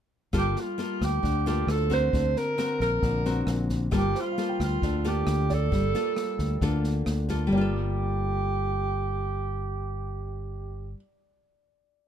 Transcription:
0.33 G1 G3 A#3 F4 A4, kick, cross-stick, snare
0.38 G4
0.56 F4, snare
0.78 A#3 F4 A4, snare
1.01 D2 G4, kick, cross-stick, snare
1.23 D2 D3, kick, snare
1.46 A#3 F4 G4 A4, snare
1.67 D2 A4, cross-stick, snare
1.90 C4 F#4 A#4 C5, kick, snare
2.13 D2 D3, kick, snare
2.36 A#4, snare
2.58 C4 F#4 A#4, cross-stick, snare
2.80 A#1 A#4, kick, snare
3.02 A#1 D3, kick, snare
3.25 C4 F#4 A#4, snare
3.47 A#1, cross-stick, snare
3.69 kick, snare
3.91 G1 G3 A#3 F4 A4, kick, cross-stick, snare
3.97 G4
4.15 C5, snare
4.20 F4
4.32 F5
4.38 A#3 F4 A4, snare
4.49 G5
4.60 D2 F4, kick, cross-stick, snare
4.82 D2 D3, kick, snare
5.05 A#3 F4 G4 A4, snare
5.27 D2, cross-stick, snare
5.49 D5, kick, snare
5.54 A4
5.72 G1 G3, kick, snare
5.94 A#3 F4 A4, snare
6.16 cross-stick, snare
6.39 D2, kick, snare
6.61 D2 D3 A#3 F4 A4, kick, snare
6.84 snare
7.06 D2, cross-stick, snare
7.29 A#3 F4 A4, kick, snare
7.47 G1 G3
7.52 A#3 G4 D5
7.58 F4 A4

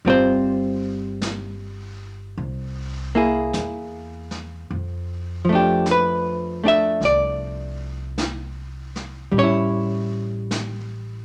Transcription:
0.05 G1 G3 C4 F4 A#4, brush sweep
0.10 C5
1.22 brush sweep, snare, hi-hat pedal
2.37 C2, brush sweep
3.15 A#3 E4 G#4
3.53 E2, brush sweep, snare, hi-hat pedal
4.31 snare
4.70 F2, brush sweep
5.45 F3
5.49 A3 D4
5.55 G4
5.86 brush sweep, snare, hi-hat pedal
5.91 B4
6.64 A3 D4
6.68 E5
7.01 C2, brush sweep, snare
7.05 D5
8.18 brush sweep, snare, hi-hat pedal
8.96 snare
9.32 A1 G3, brush sweep
9.38 C#4 C#5
9.43 E4
10.51 brush sweep, snare, hi-hat pedal

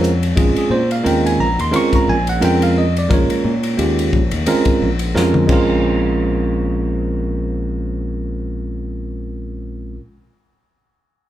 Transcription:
Already playing: F2 G#3 C#4 F4 A#4 C5 C#5
0.04 hi-hat pedal
0.23 ride
0.36 A#1 G#3 C4 C#4 F4 G#4, kick, ride
0.55 G#4, muted fingered electric bass stroke, ride
0.70 A#2 C5
0.91 F5, ride
1.04 D#2 G#3 C4 C#4 F4 A#4 G5, ride
1.26 G#5, ride
1.39 A#1 A#5
1.59 D#2 C6, ride
1.71 G#3 C4 C#4 F4 A#4, ride
1.76 C#6
1.93 A#5, muted fingered electric bass stroke, kick, ride
2.08 A#1 G#5
2.27 F#5, ride
2.40 F2 G#3 C4 C#4 F4 A#4, ride
2.45 G5
2.62 F5, ride
2.78 D#5
2.97 D5, ride
3.09 A#1 G#3 A#3 C#4 F4 A#4, kick, ride
3.13 C#5
3.29 muted fingered electric bass stroke, ride
3.45 A#2
3.63 ride
3.77 D#2 G#3 A#3 C#4 F4 G4, ride
3.99 ride
4.13 A#1, kick
4.31 D#2, ride
4.46 G#3 C4 C#4 F4 A#4, ride
4.65 muted fingered electric bass stroke, kick, ride
4.82 A#1
4.99 ride
5.15 F2 G#3 C4 C#4 F4 A#4, snare
5.34 mid tom
5.47 A#1 G#3 C4 C#4, kick, crash
5.51 F4 A#4

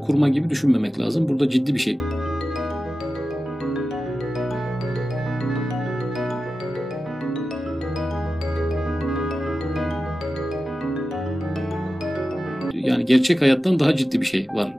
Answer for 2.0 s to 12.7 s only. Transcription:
Already playing: E2 B3 D#4 G#4
2.11 C#4 E5
2.19 G#4
2.26 C#3 E4
2.41 D#4 B4
2.50 G#4
2.56 B3 E4 D#5
2.70 G#3 G#5
2.82 E3 G#4
2.86 B4
3.00 C#3 E4 C#5
3.13 E3 G#4 B4
3.31 D#3 D#5
3.44 B3 D#4 G#4
3.60 C#3 C#4 B4
3.76 B3 D#4 G#4
3.91 B1 C#4 A4 F#5
4.06 C#3 F#4
4.21 D#4 A4 B4
4.35 B3 F#4 D#5
4.51 A3 A4 A5
4.66 F#3 B4
4.81 C#3 F#4 C#5
4.85 A4
4.96 F#3 A4 B4
5.11 D#3 D#5
5.17 A4
5.26 B3 D#4
5.40 C#3 C#4 B4
5.48 A4
5.56 B3 D#4 A4
5.71 C#4 F#5
5.79 A4
5.86 C#3 F#4
6.01 D#4 B4
6.10 A4
6.15 B3 F#4 D#5
6.30 A3 A5
6.42 A4
6.46 F#3 B4
6.60 C#3 F#4 C#5
6.73 F#3 A4 B4
6.91 D#3 D#5
7.05 B3 D#4 A4
7.21 C#3 C#4 B4
7.36 B3 D#4 A4
7.51 E2 C#4 G#4 E5
7.66 C#3 E4
7.81 D#3 D#4 G#4 B4
7.96 B3 E4 D#5
8.11 G#3 G#4 G#5
8.26 E3 B4
8.41 C#3 E4 G#4 C#5
8.56 E3 G#4 B4
8.71 D#3 D#5
8.76 G#4
8.86 B3 D#4
9.01 C#3 C#4 B4
9.08 G#4
9.16 B3 G#4
9.31 C#4 E5
9.39 G#4
9.46 C#3 E4
9.61 D#3 D#4 B4
9.70 G#4
9.76 B3 E4 D#5
9.91 G#3 G#5
10.02 E3 G#4 B4
10.21 C#3 E4 C#5
10.34 E3 G#4 B4
10.51 D#3 D#5
10.65 B3 D#4 G#4
10.81 C#3 C#4 B4
10.96 B3 D#4 G#4
11.11 F#2 C#4 A4 F#5
11.26 C#3 E4
11.41 D#3 D#4 A4 C#5
11.56 A3 E4 E5
11.71 F#3 A4 A5
11.86 E3 A4
12.01 C#3 E4 A4 D#5
12.15 E3 F#4 C#5
12.31 D#3 E5
12.36 A4
12.46 A3 D#4
12.61 C#3 C#4 C#5
12.67 A4

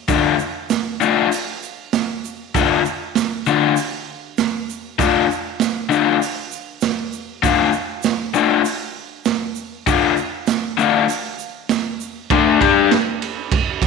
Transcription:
0.08 D3 A3 D4 F4, kick, open hi-hat, shaker
0.39 shaker
0.70 snare, open hi-hat, shaker
1.01 D3 A3 D4 F4, shaker
1.32 open hi-hat, shaker
1.63 shaker
1.93 snare, open hi-hat, shaker
2.25 shaker
2.54 D3 A3 D4 F4, kick, open hi-hat, shaker
2.86 shaker
3.15 snare, open hi-hat, shaker
3.46 D3 A3 D4 F4, shaker
3.76 open hi-hat, shaker
4.38 snare, open hi-hat, shaker
4.70 shaker
4.99 D3 A3 D4 F4, kick, open hi-hat, shaker
5.31 shaker
5.60 snare, open hi-hat, shaker
5.89 D3 A3 D4 F4, shaker
6.22 open hi-hat, shaker
6.52 shaker
6.81 snare, open hi-hat, shaker
7.13 shaker
7.42 D3 A3 D4 F4, kick, open hi-hat, shaker
7.73 shaker
8.03 snare, open hi-hat, shaker
8.34 D3 A3 D4 F4, shaker
8.65 open hi-hat, shaker
9.25 snare, open hi-hat, shaker
9.55 shaker
9.87 D3 A3 D4 F4, kick, open hi-hat, shaker
10.17 shaker
10.47 snare, open hi-hat, shaker
10.77 D3 A3 D4 F4, shaker
11.08 open hi-hat, shaker
11.39 shaker
11.69 snare, open hi-hat, shaker
12.00 shaker
12.30 D3 A3 D4, kick, ride
12.61 G3 D4 G4, kick, ride
12.91 snare, ride
13.22 ride
13.52 kick, ride
13.82 kick, ride

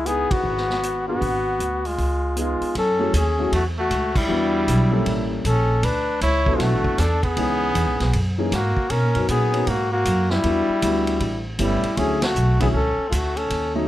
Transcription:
Already playing: C#2
0.05 B3 D#4 E4 G#4, closed hi-hat
0.31 B3 F#4, kick, ride
0.43 G#1
0.57 snare
0.70 snare
0.83 closed hi-hat
1.07 B3 D4 F#4 G#4
1.21 G#1, kick, open hi-hat
1.59 D2, closed hi-hat
1.85 G#3 F4, open hi-hat
1.98 C#2, kick, open hi-hat
2.36 G#3 B3 D#4 F4 G#4, closed hi-hat
2.61 muted upright bass stroke, open hi-hat
2.75 F#2 C#4 A4, kick, ride
2.99 F#3 A3 C#4 E4 G#4
3.13 D#2 C#4 G#4, kick, hi-hat pedal, ride
3.38 F#3 A3 C#4 E4 F#4
3.52 E2 A3 F#4, kick, ride
3.78 A3 F#4
3.90 C#2, kick, hi-hat pedal, ride
4.16 G3 E4, kick, crash
4.28 E2 G3 B3 D4 E4 F#4
4.68 B1, kick, hi-hat pedal, ride
4.91 G3 A#3 C#4 E4 A4
5.06 A1, kick, ride
5.44 A#1 C#4 A4, kick, hi-hat pedal, ride
5.83 D2 D4 B4, kick, ride
6.21 C#2 E4 C#5, kick, hi-hat pedal, ride
6.46 F#3 B3 D4 E4 A4, kick
6.55 G#3 F4
6.59 B1 A3 F#4, kick, snare, ride
6.71 A1
6.84 F#1, kick
6.98 E2 D4 A4, kick, snare, hi-hat pedal, ride
7.23 B3 G#4, kick, ride
7.37 C#2 E3 B3 C#4 D#4 G#4, kick, ride
7.75 E2, kick, hi-hat pedal, ride
7.87 C#2
8.00 B1, snare, ride
8.13 F#2, kick, ride
8.38 E3 A#3 C#4 D#4 G#4
8.52 G#2 A#3 F#4, kick, snare, hi-hat pedal, ride
8.76 muted upright bass stroke, kick
8.90 B2 C#4 A#4, kick, ride
9.03 A#2
9.15 F#2 F#3 B3 C#4 D#4 A#4, ride
9.28 A#2 B3 G#4, kick, hi-hat pedal, ride
9.53 F#3 B3 C#4 D#4 A#4, ride
9.67 G#2 A#3 F#4, kick, ride
9.92 A#3 F#4
10.05 F#2, kick, hi-hat pedal, ride
10.30 G3 E4, snare
10.43 E2 G3 B3 D4 E4 F#4, kick, ride
10.68 muted upright bass stroke
10.82 D2 G3 B3 D4 E4 F#4, kick, hi-hat pedal, ride
11.07 ride
11.20 A1, kick, ride
11.59 G1 G3 A3 B3 C#4 E4, kick, hi-hat pedal, ride
11.83 muted upright bass stroke, ride
11.97 D2 D3 F#3 A3 C#4 E4 G#4, kick, ride
12.22 A3 F#4, snare, ride
12.35 B1, hi-hat pedal
12.60 D3 F#3 A3 B3 C#4 E4 G#4, kick, ride
12.73 C#2 C#4 A4, kick
12.98 muted upright bass stroke
13.08 D2 G#3 A3 F4, kick, hi-hat pedal, ride
13.13 F#4
13.36 C#4 A4, ride
13.50 D#2, kick, ride
13.74 D#3 F#3 A3 C#4 D#4

